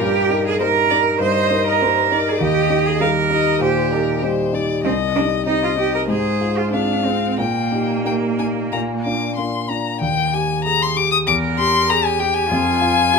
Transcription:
0.00 0.30 G2 medium
0.00 0.46 G4 medium
0.00 0.58 A#4 medium
0.30 0.57 D#4 soft
0.30 0.58 A#4 soft
0.47 0.61 G#4 medium
0.59 0.88 G3 soft
0.59 0.88 D#4 soft
0.59 0.88 A#4 soft
0.59 1.20 A#4 medium
0.59 0.67 C5 medium
0.90 1.18 D#4 soft
0.90 1.19 A#4 soft
0.90 0.98 D5 medium
1.20 1.50 G2 medium
1.20 1.66 C5 medium
1.20 1.82 D#5 medium
1.50 1.78 D#4 soft
1.50 1.79 A#4 soft
1.67 2.30 A#4 medium
1.81 2.09 G3 soft
1.81 2.09 D#4 soft
1.81 2.10 A#4 soft
1.81 2.13 C5 medium
2.12 2.39 D#4 soft
2.12 2.39 A#4 soft
2.12 2.44 D5 medium
2.28 2.41 G#4 medium
2.41 2.70 D#2 medium
2.41 2.87 G4 medium
2.41 3.00 D#5 medium
2.70 2.98 D#4 soft
2.70 2.98 G4 soft
2.86 3.02 G#4 medium
3.00 3.28 G3 soft
3.00 3.28 D#4 soft
3.00 3.29 G4 soft
3.00 3.62 A#4 medium
3.00 3.09 F5 medium
3.30 3.58 D#4 soft
3.30 3.58 G4 soft
3.30 3.62 D#5 medium
3.60 3.91 A#2 soft
3.60 4.22 G4 medium
3.60 3.93 C5 medium
3.92 4.20 D#4 soft
3.92 4.20 G4 soft
3.92 4.24 A#4 soft
4.22 4.50 G3 soft
4.22 4.50 D#4 soft
4.22 4.51 G4 soft
4.22 4.56 C5 medium
4.53 4.81 D#4 soft
4.53 4.81 G4 soft
4.53 4.83 D5 medium
4.83 5.14 C2 soft
4.83 4.92 C4 medium
4.83 5.45 D#5 medium
5.15 5.23 D4 medium
5.15 5.44 D#4 soft
5.15 5.44 G4 soft
5.46 5.75 C4 soft
5.46 5.62 D#4 medium
5.46 5.75 D#4 soft
5.46 5.75 G4 soft
5.46 6.08 D#5 medium
5.63 5.69 F4 medium
5.76 6.05 D#4 soft
5.76 6.06 G4 soft
5.76 5.93 G4 medium
5.95 6.01 A#4 medium
6.08 6.39 G#2 medium
6.08 6.59 G#4 medium
6.08 6.75 C5 medium
6.41 6.70 F4 soft
6.41 6.70 G#4 soft
6.58 6.71 F4 medium
6.72 7.02 C4 soft
6.72 7.06 D4 medium
6.72 7.02 F4 soft
6.72 7.03 G#4 soft
6.72 7.38 F5 medium
7.04 7.40 C4 medium
7.04 7.35 F4 soft
7.04 7.36 G#4 soft
7.38 7.71 A#2 soft
7.38 9.38 A#3 medium
7.38 7.98 G5 soft
7.72 8.02 D#4 soft
7.72 8.03 G4 soft
8.04 8.35 A#3 soft
8.04 8.35 D#4 soft
8.04 8.36 G4 soft
8.04 8.14 G5 soft
8.39 8.69 D#4 soft
8.39 8.69 G4 soft
8.39 8.47 G#5 soft
8.72 9.05 A#2 soft
8.72 8.80 A#5 soft
9.05 9.35 D4 soft
9.05 9.35 F4 soft
9.05 9.35 D6 medium
9.35 9.67 A#3 soft
9.35 9.67 D4 soft
9.35 9.67 F4 soft
9.35 9.71 C6 medium
9.69 9.99 D4 soft
9.69 9.99 F4 soft
9.69 10.00 A#5 soft
10.01 11.23 D#2 medium
10.01 10.35 G5 medium
10.33 10.84 G4 soft
10.33 10.64 G#5 medium
10.64 10.96 G#4 soft
10.64 10.83 A#5 medium
10.82 10.98 C6 medium
10.96 11.27 G4 soft
10.96 11.11 D6 medium
11.11 11.18 D#6 medium
11.27 12.47 E2 medium
11.27 11.91 A#4 medium
11.27 11.35 D6 medium
11.58 12.08 G4 medium
11.58 11.91 C6 medium
11.89 12.50 G4 medium
11.89 12.20 G#4 soft
11.89 12.06 A#5 medium
12.05 12.21 G#5 medium
12.19 12.51 G4 soft
12.19 12.36 G5 medium
12.34 13.18 G#5 medium
12.51 13.18 F2 medium
12.51 13.18 F4 medium
12.82 13.18 F4 medium
13.13 13.18 G4 soft

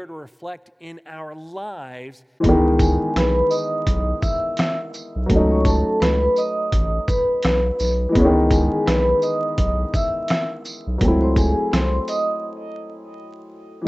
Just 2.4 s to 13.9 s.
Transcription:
2.40 5.23 E3 medium
2.40 5.25 G#3 medium
2.40 kick loud
2.40 closed hi-hat medium
2.44 2.98 C#2 loud
2.44 5.26 B3 medium
2.49 5.28 D#3 medium
2.79 3.12 G#4 medium
2.79 3.12 G#5 medium
2.79 kick loud
2.79 closed hi-hat medium
2.79 tambourine medium
2.79 shaker medium
3.16 3.43 B1 loud
3.16 3.34 B4 medium
3.16 3.35 B5 medium
3.16 cross-stick medium
3.16 snare loud
3.16 closed hi-hat medium
3.36 3.49 B4 medium
3.36 3.49 B5 medium
3.50 4.18 D#5 medium
3.50 4.18 D#6 medium
3.50 tambourine medium
3.50 shaker medium
3.87 4.14 B1 medium
3.87 kick medium
3.87 closed hi-hat medium
4.22 4.76 E5 medium
4.22 4.76 E6 medium
4.22 kick medium
4.22 tambourine soft
4.22 shaker medium
4.57 cross-stick loud
4.57 snare loud
4.57 closed hi-hat medium
4.94 tambourine medium
4.94 shaker medium
5.16 5.26 B1 medium
5.26 5.83 C#2 loud
5.26 8.10 F#3 medium
5.26 8.11 A3 medium
5.26 kick loud
5.26 closed hi-hat medium
5.32 8.13 C#4 medium
5.32 8.14 D#4 medium
5.51 5.64 C#5 medium
5.51 5.64 C#6 medium
5.65 5.97 A4 medium
5.65 5.98 A5 medium
5.65 kick loud
5.65 closed hi-hat medium
5.65 tambourine medium
5.65 shaker medium
6.00 6.28 C#2 medium
6.00 6.20 B4 medium
6.00 6.20 B5 medium
6.00 cross-stick medium
6.00 snare loud
6.00 closed hi-hat medium
6.22 6.35 B4 medium
6.22 6.36 B5 medium
6.36 7.05 D#5 medium
6.36 7.05 D#6 medium
6.36 tambourine medium
6.36 shaker soft
6.72 6.99 A1 loud
6.72 kick medium
6.72 closed hi-hat medium
7.08 8.11 B4 medium
7.08 8.12 B5 medium
7.08 kick loud
7.08 tambourine soft
7.08 shaker medium
7.43 7.71 B1 loud
7.43 cross-stick loud
7.43 snare loud
7.43 closed hi-hat medium
7.79 8.07 B1 loud
7.79 snare soft
7.79 tambourine medium
7.79 shaker medium
8.09 10.94 E3 medium
8.09 10.96 G#3 medium
8.15 8.69 C#2 loud
8.15 10.97 B3 medium
8.15 8.25 C#4 medium
8.15 kick loud
8.15 closed hi-hat medium
8.25 11.02 D#3 medium
8.50 8.83 G#4 medium
8.50 8.83 G#5 medium
8.50 kick loud
8.50 closed hi-hat medium
8.50 tambourine medium
8.50 shaker medium
8.86 9.14 B1 loud
8.86 9.06 B4 medium
8.86 9.06 B5 medium
8.86 cross-stick medium
8.86 snare loud
8.86 closed hi-hat medium
9.09 9.21 B4 medium
9.09 9.22 B5 medium
9.22 9.90 D#5 medium
9.22 9.90 D#6 medium
9.22 tambourine medium
9.22 shaker soft
9.58 9.85 B1 loud
9.58 kick medium
9.58 closed hi-hat medium
9.94 10.48 E5 medium
9.94 10.48 E6 medium
9.94 kick loud
9.94 tambourine soft
9.94 shaker medium
10.28 cross-stick loud
10.28 snare loud
10.28 closed hi-hat medium
10.65 tambourine medium
10.65 shaker medium
10.87 10.98 B1 medium
10.98 11.55 C#2 loud
10.98 13.81 F#3 medium
10.98 13.83 A3 medium
10.98 kick loud
10.98 closed hi-hat medium
11.05 13.85 C4 medium
11.05 13.86 E4 medium
11.22 11.35 C5 medium
11.22 11.36 C6 medium
11.36 11.69 G#4 medium
11.36 11.69 G#5 medium
11.36 kick loud
11.36 closed hi-hat medium
11.36 tambourine medium
11.36 shaker medium
11.72 12.00 C2 medium
11.72 11.91 C5 medium
11.72 11.92 C6 medium
11.72 cross-stick medium
11.72 snare loud
11.72 closed hi-hat medium
11.93 12.06 C5 medium
11.93 12.07 C6 medium
12.08 12.42 D#5 medium
12.08 12.42 D#6 medium
12.08 closed hi-hat medium
12.08 tambourine medium
12.08 shaker soft
13.82 13.88 E3 medium
13.82 13.88 G#3 medium

